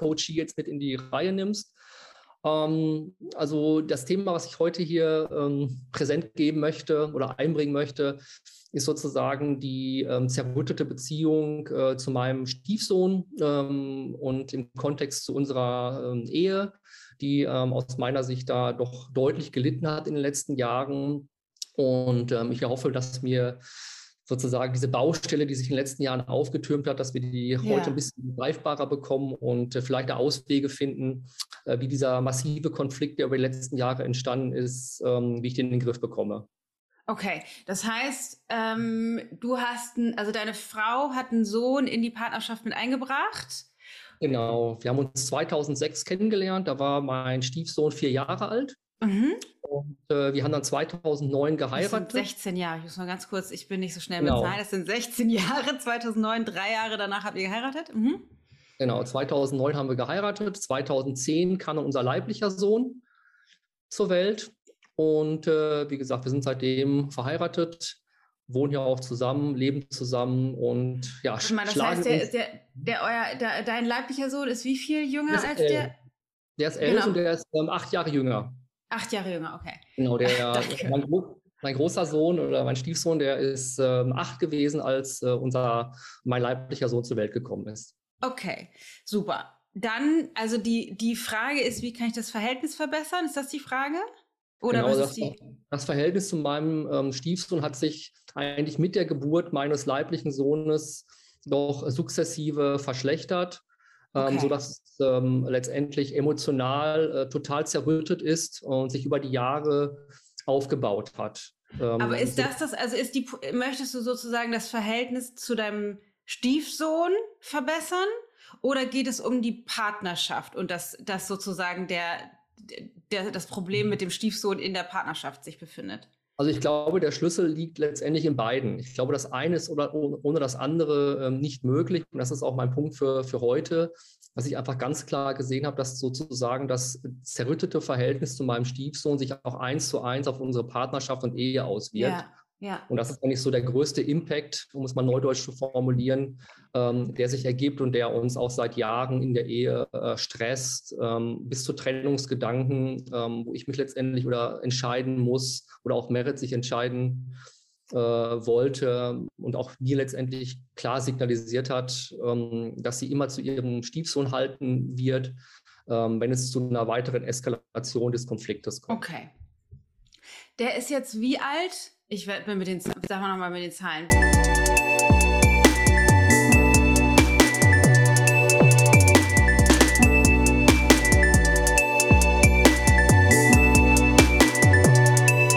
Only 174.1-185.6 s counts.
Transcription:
174.10 174.32 B1 loud
174.10 176.24 B2 medium
174.10 176.26 B3 medium
174.10 176.27 D4 medium
174.10 176.48 F#4 medium
174.10 176.28 A4 medium
174.10 176.48 B4 medium
174.10 176.48 D5 medium
174.10 179.99 A5 loud
174.10 174.20 B6 medium
174.10 closed hi-hat medium
174.22 174.74 A6 medium
174.33 174.75 A1 loud
174.33 closed hi-hat medium
174.44 closed hi-hat soft
174.55 closed hi-hat soft
174.66 closed hi-hat medium
174.77 175.39 E7 loud
174.77 closed hi-hat medium
174.99 closed hi-hat medium
175.10 175.41 B1 loud
175.21 closed hi-hat medium
175.42 175.85 B1 loud
175.42 175.60 D7 medium
175.42 closed hi-hat medium
175.64 175.95 B6 medium
175.64 finger snap medium
175.64 snare loud
175.64 closed hi-hat medium
175.75 closed hi-hat soft
175.86 176.07 B1 loud
175.86 closed hi-hat medium
175.97 176.28 A6 medium
176.08 176.29 F#2 loud
176.08 closed hi-hat medium
176.29 176.47 B2 soft
176.29 176.49 B3 soft
176.29 176.52 D4 soft
176.29 176.53 A4 medium
176.29 176.47 B6 medium
176.29 open hi-hat medium
176.49 176.73 B1 loud
176.49 179.97 B2 medium
176.49 179.98 B3 medium
176.49 179.99 F#4 medium
176.49 179.99 B4 medium
176.49 179.99 D5 medium
176.49 177.14 E7 loud
176.49 closed hi-hat medium
176.53 179.99 D4 medium
176.53 180.00 A4 medium
176.74 177.16 B1 loud
176.74 closed hi-hat medium
176.96 closed hi-hat medium
177.18 177.39 B1 loud
177.18 177.35 D7 medium
177.18 finger snap medium
177.18 snare loud
177.18 closed hi-hat medium
177.40 177.71 B6 medium
177.40 finger snap medium
177.40 snare loud
177.40 closed hi-hat soft
177.47 closed hi-hat medium
177.54 closed hi-hat medium
177.62 177.83 F#2 loud
177.62 closed hi-hat medium
177.73 178.24 A6 medium
177.84 178.57 B2 loud
177.84 closed hi-hat medium
177.95 closed hi-hat soft
178.06 closed hi-hat soft
178.16 closed hi-hat medium
178.27 178.89 E7 loud
178.27 closed hi-hat medium
178.50 closed hi-hat medium
178.60 178.92 B2 loud
178.71 closed hi-hat medium
178.78 closed hi-hat medium
178.86 closed hi-hat medium
178.93 179.35 F#2 loud
178.93 179.10 D7 medium
178.93 closed hi-hat medium
179.00 closed hi-hat medium
179.08 closed hi-hat medium
179.15 179.46 B6 medium
179.15 finger snap loud
179.15 snare loud
179.15 closed hi-hat medium
179.22 closed hi-hat medium
179.29 closed hi-hat soft
179.37 179.58 B1 loud
179.37 closed hi-hat medium
179.48 179.79 A6 medium
179.59 180.01 B1 loud
179.59 closed hi-hat soft
179.66 snare medium
179.66 closed hi-hat medium
179.73 closed hi-hat medium
179.81 179.98 B6 medium
179.81 finger snap medium
179.81 snare medium
179.81 closed hi-hat medium
179.81 open hi-hat medium
179.88 closed hi-hat medium
179.95 183.25 B2 medium
179.95 closed hi-hat medium
180.01 180.24 B1 loud
180.01 183.26 B3 medium
180.01 183.28 D4 medium
180.01 185.56 F#4 medium
180.01 185.56 B4 medium
180.01 183.49 D5 medium
180.01 185.24 A5 medium
180.01 180.64 E7 loud
180.01 closed hi-hat medium
180.06 183.29 A4 medium
180.24 180.59 B1 loud
180.24 closed hi-hat medium
180.46 closed hi-hat medium
180.57 180.68 A1 loud
180.68 180.92 B1 loud
180.68 180.85 D7 medium
180.68 finger snap medium
180.68 snare loud
180.68 closed hi-hat medium
180.90 181.11 A1 loud
180.90 181.21 B6 medium
180.90 finger snap loud
180.90 snare loud
180.90 closed hi-hat soft
180.97 closed hi-hat medium
181.05 closed hi-hat medium
181.12 181.33 B1 loud
181.12 closed hi-hat medium
181.23 181.74 A6 loud
181.34 181.76 A1 loud
181.34 closed hi-hat medium
181.45 closed hi-hat soft
181.56 closed hi-hat soft
181.67 closed hi-hat medium
181.77 182.39 E7 loud
181.77 closed hi-hat medium
182.00 closed hi-hat medium
182.11 182.42 B1 loud
182.21 closed hi-hat medium
182.43 182.85 B1 loud
182.43 182.60 D7 medium
182.43 closed hi-hat medium
182.65 182.96 B6 medium
182.65 finger snap loud
182.65 snare loud
182.65 closed hi-hat medium
182.76 closed hi-hat soft
182.87 183.08 B1 loud
182.87 closed hi-hat medium
182.98 183.29 A6 medium
183.09 183.30 F#2 loud
183.09 closed hi-hat medium
183.29 183.48 B2 soft
183.29 183.50 B3 soft
183.29 183.53 D4 soft
183.29 183.54 A4 medium
183.29 183.48 B6 medium
183.29 open hi-hat medium
183.49 183.74 B1 loud
183.49 185.56 B2 medium
183.49 185.56 B3 medium
183.49 185.56 D5 medium
183.49 184.15 E7 loud
183.49 closed hi-hat medium
183.54 185.56 D4 medium
183.54 185.56 A4 medium
183.75 184.17 B1 loud
183.75 closed hi-hat medium
183.97 closed hi-hat medium
184.18 184.40 B1 loud
184.18 184.36 D7 medium
184.18 finger snap medium
184.18 snare loud
184.18 closed hi-hat medium
184.40 184.71 B6 medium
184.40 finger snap loud
184.40 snare loud
184.40 closed hi-hat soft
184.48 closed hi-hat medium
184.55 closed hi-hat medium
184.62 184.83 F#2 loud
184.62 closed hi-hat medium
184.73 185.25 A6 medium
184.84 185.56 B2 loud
184.84 closed hi-hat medium
184.95 closed hi-hat soft
185.06 closed hi-hat soft
185.17 closed hi-hat medium
185.28 185.56 B5 loud
185.28 185.56 E7 loud
185.28 closed hi-hat medium
185.50 closed hi-hat medium

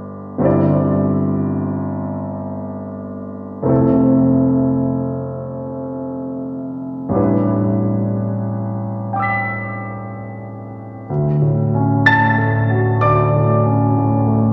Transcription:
0.00 0.37 G1 medium
0.00 0.38 G3 soft
0.00 0.38 B3 soft
0.00 0.40 E4 soft
0.00 0.40 D5 soft
0.38 3.62 G1 medium
0.38 3.63 G3 soft
0.38 3.64 C4 medium
0.43 3.65 E4 soft
0.43 3.66 D5 medium
3.63 7.10 F1 medium
3.63 7.11 A3 soft
3.63 7.11 C4 soft
3.68 7.12 E4 soft
3.68 7.13 A4 soft
7.09 11.00 A1 soft
7.09 11.01 G3 soft
7.09 11.02 D4 soft
7.14 11.03 E4 soft
7.14 11.04 B4 soft
9.13 11.05 G5 soft
9.13 11.06 D6 soft
9.19 11.08 E6 soft
9.19 11.09 B6 soft
11.10 12.97 D2 soft
11.42 11.94 A2 soft
11.74 12.26 C#4 soft
12.06 12.58 A2 soft
12.06 12.97 A5 medium
12.06 13.01 A6 medium
12.38 12.88 A3 soft
12.70 13.19 F#4 soft
13.01 14.52 D2 soft
13.01 14.52 D5 medium
13.01 14.52 D6 medium
13.35 13.84 A2 soft
13.65 14.15 C#4 soft
13.97 14.48 A2 soft
14.27 14.52 A3 soft

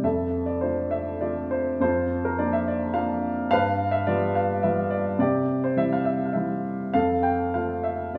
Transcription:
0.03 1.78 F2 soft
0.03 0.90 A4 soft
0.03 0.50 E5 medium
0.46 0.61 D5 medium
0.61 1.19 A3 soft
0.61 1.20 D4 soft
0.61 1.20 F4 soft
0.61 0.90 C5 medium
0.91 1.23 E5 medium
1.21 1.79 A3 soft
1.21 1.79 D4 soft
1.21 1.80 F4 soft
1.21 1.49 D5 medium
1.51 1.80 C5 medium
1.80 3.46 F2 medium
1.80 2.64 F4 soft
1.80 2.27 C5 medium
2.25 2.38 A#4 medium
2.39 2.92 F3 soft
2.39 2.93 A#3 soft
2.39 2.93 D4 soft
2.39 2.53 D5 medium
2.53 2.68 E5 medium
2.68 2.93 D5 medium
2.94 3.49 F3 soft
2.94 3.49 A#3 soft
2.94 3.49 D4 soft
2.94 3.33 F5 medium
3.51 5.16 G2 medium
3.51 4.33 B4 medium
3.51 3.90 F5 medium
3.91 4.05 E5 medium
4.07 4.62 G3 soft
4.07 4.62 B3 soft
4.07 4.62 F4 soft
4.07 4.36 D5 medium
4.35 4.64 F5 medium
4.63 5.19 G3 soft
4.63 5.19 B3 soft
4.63 5.19 F4 soft
4.63 4.89 E5 medium
4.90 5.18 D5 medium
5.19 6.90 C3 medium
5.19 6.03 G4 medium
5.19 5.60 D5 medium
5.64 5.77 C5 medium
5.77 6.33 G3 soft
5.77 6.33 C4 soft
5.77 6.34 E4 soft
5.77 5.91 E5 medium
5.93 6.06 F5 medium
6.05 6.27 E5 medium
6.26 6.34 F5 soft
6.33 6.92 G3 soft
6.33 6.92 C4 soft
6.33 6.93 E4 soft
6.33 6.95 E5 soft
6.94 8.18 F2 soft
6.94 7.81 A4 medium
6.94 7.25 F5 medium
7.23 7.55 G5 medium
7.54 8.12 A3 soft
7.54 8.13 C4 soft
7.54 8.13 F4 soft
7.54 7.85 F5 medium
7.84 8.15 E5 medium
8.14 8.18 A3 soft
8.14 8.18 C4 soft
8.14 8.18 F4 soft
8.14 8.18 D5 medium

